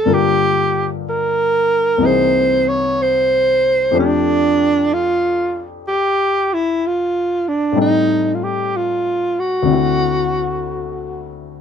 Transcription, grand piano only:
X:1
M:4/4
L:1/8
Q:"Swing" 1/4=62
K:F
V:1 name="Grand piano"
[G,,D,B,FB]4 [C,,C,E,B,^D^G]4 | [F,,F,A,DG]8 | [A,,G,C_EA]4 [D,,D,C=E^F]4 |]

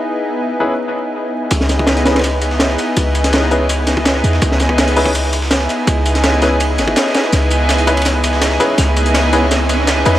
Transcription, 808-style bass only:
X:1
M:4/4
L:1/8
Q:1/4=165
K:C#m
V:1 name="808-style bass" clef=bass
z8 | C,,6- C,, z | C,,6- C,, E,, | C,,6- C,, z |
C,,4- C,, G,,, z2 | C,,6- C,, z | C,,6- C,, E,, |]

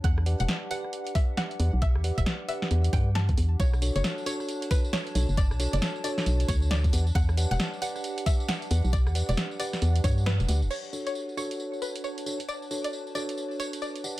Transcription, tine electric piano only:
X:1
M:4/4
L:1/8
Q:"Swing 16ths" 1/4=135
K:Bm
V:1 name="Tine electric piano"
z [GBdf]2 [GBdf]4 [GBdf] | z [GBdf]2 [GBdf]2 [GBdf] z2 | z [DFAc]2 [DFAc]4 [DFAc] | z [DFAc]2 [DFAc]4 [GBdf] |
z [GBdf]2 [GBdf]4 [GBdf] | z [GBdf]2 [GBdf]4 [GBdf] | z [DFAc]2 [DFAc]4 [DFAc] | z [DFAc]2 [DFAc]4 [GBdf] |]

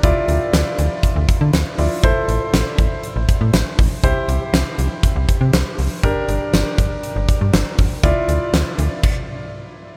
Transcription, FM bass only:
X:1
M:4/4
L:1/16
Q:1/4=120
K:Dm
V:1 name="FM bass" clef=bass
D,, z D,, z D,, z D,, z2 D,, z D, D,, z D,, z | A,,, z A,,, z A,,, z A,,, z2 A,,, z A,, A,,, z A,,, z | C,, z C,, z C,, z C,, z2 C,, z C, C,, z C,, z | G,,, z G,,, z G,,, z G,,, z2 G,,, z G,, G,,, z G,,, z |
D,, z D,, z D,, z D,, z8 z |]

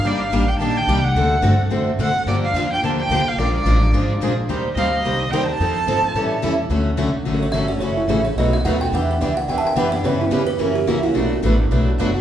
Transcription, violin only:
X:1
M:4/4
L:1/16
Q:"Swing" 1/4=216
K:Eblyd
V:1 name="Violin"
d2 f4 g2 a2 g4 _g2- | _g6 z6 ^f4 | d2 f4 g2 a2 g4 f2 | d2 d8 z6 |
z3 z/2 e/2 f2 e6 g2 a2- | a12- a2 z2 | [K:D] z16 | z16 |
z16 | z16 | z16 |]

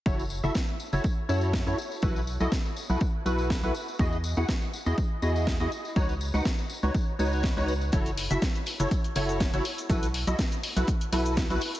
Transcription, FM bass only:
X:1
M:4/4
L:1/16
Q:"Swing 16ths" 1/4=122
K:F#dor
V:1 name="FM bass" clef=bass
F,,,3 F,,, z3 F,,, z2 F,,3 F,, z2 | B,,,3 B,,, z3 B,,, z2 B,,,3 B,,, z2 | E,,3 E,, z3 E,, z2 E,,3 E,, z2 | C,,3 C,, z3 C,, z2 C,,3 C,,3 |
F,,,3 F,,, z3 F,,, z2 F,,,3 F,,, z2 | B,,,3 B,,, z3 B,,, z2 B,,,3 B,,, z2 |]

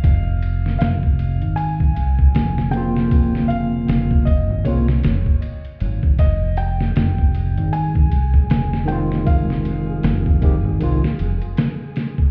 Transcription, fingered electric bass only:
X:1
M:4/4
L:1/16
Q:"Swing 16ths" 1/4=78
K:Fm
V:1 name="Fingered electric bass" clef=bass
F,,,4 F,,,3 A,,,3 C,,2 F,,,4- | F,,,4 F,,,3 A,,, C,,2 F,,, z3 A,,,2 | F,,,4 F,,,3 A,,,3 C,,2 F,,,4- | F,,,4 F,,,3 A,,, C,, z F,,, z4 z |]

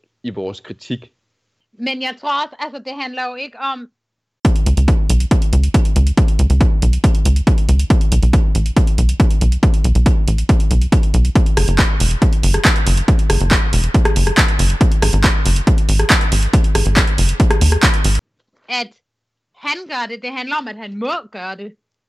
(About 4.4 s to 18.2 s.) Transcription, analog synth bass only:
X:1
M:4/4
L:1/16
Q:1/4=139
K:G#phr
V:1 name="Analog synth bass" clef=bass
z2 C,, C,, z2 B,,, z3 C,, z3 C,, z | z2 C,, C,, z2 B,,, z3 C,, z3 C,, z | z2 B,,, B,,, z2 A,,, z3 B,,, z3 B,,, z | z2 B,,, B,,, z2 A,,, z3 B,,, z3 B,,, z |
z2 F,,, F,,, z2 E,,, z3 F,,, z3 F,,, z | z2 F,,, F,,, z2 E,,, z3 F,,, z3 F,,, z | z2 G,,, G,,, z2 F,,, z3 G,,, z3 G,,, z | z2 G,,, G,,, z2 F,,, z3 D,, z3 G,,, z |]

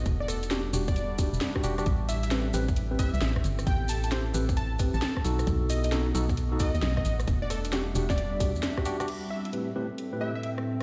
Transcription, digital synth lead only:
X:1
M:4/4
L:1/16
Q:"Swing 16ths" 1/4=133
K:Ador
V:1 name="Digital synth lead"
z d A z4 d6 z3 | z2 e e z6 e e e z3 | g2 a a z4 a z2 a3 z2 | z2 ^d d z6 d d d d d z |
z d A z4 d6 z3 | z2 e e z6 e e e z3 |]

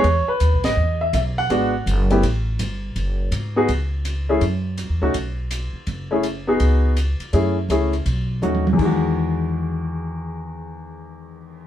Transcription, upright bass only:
X:1
M:4/4
L:1/8
Q:"Swing" 1/4=165
K:E
V:1 name="Upright bass" clef=bass
E,, z (3D,, B,,, G,,, E,,2 B,,,2 | G,,,2 F,,,2 A,,,2 =G,,,2 | F,,,2 G,,2 C,,4 | F,,2- (3F,, E,, C,, B,,,3 z |
F,,,4 C,,3 z | F,,2 C,,2 B,,,2 D,,2 | E,,8- | E,,8 |]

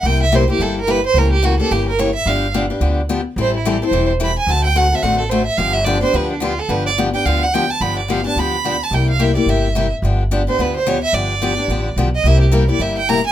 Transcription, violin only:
X:1
M:4/4
L:1/8
Q:"Swing" 1/4=216
K:Gmix
V:1 name="Violin"
g e c G A _B =B c | ^A G ^F =A G ^A ^c e | f2 z6 | c E G c2 z b _a |
a g ^f e f A c e | f e d c B D F A | B d z g f ^f g a | b d f a b3 a |
g f e d e3 z | z3 c B c ^c e | d6 z _e | e G _B d e g _b _a |]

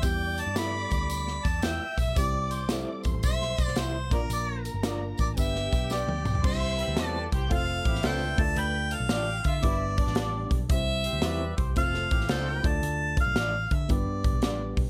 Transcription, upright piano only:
X:1
M:4/4
L:1/8
Q:"Swing" 1/4=113
K:C
V:1 name="Upright piano"
[G,B,EG] z [F,G,B,EA]3 z3 | [G,CEG] z [G,CEA]3 z2 [_B,DF_B]- | [_B,DF_B] z [B,DFB]2 [=B,DG=B]3 z | [G,CDEGc]3 z [A,CFAc]2 [A,CFAB] [A,DFAd]- |
[A,DFAd]2 z2 [G,B,DGB]2 [G,B,DGd] z | [G,CEGc]3 z [A,CFAc]2 [A,CFAc] [A,DFAd]- | [A,DFAd]2 z2 [G,B,DGB]2 [G,B,DGB] z |]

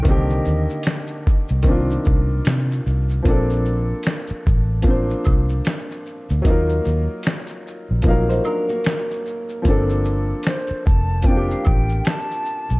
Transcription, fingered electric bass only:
X:1
M:4/4
L:1/16
Q:"Swing 16ths" 1/4=75
K:Bb
V:1 name="Fingered electric bass" clef=bass
C,,2 E,, z4 C,,3 C,,2 C,2 C,,2 | B,,,4 z2 A,,,4 C,,2 z3 D,, | E,,2 E,, z4 B,,, B,,,2 z6 | G,,,4 z2 F,,,4 A,,,2 z3 _C,, |]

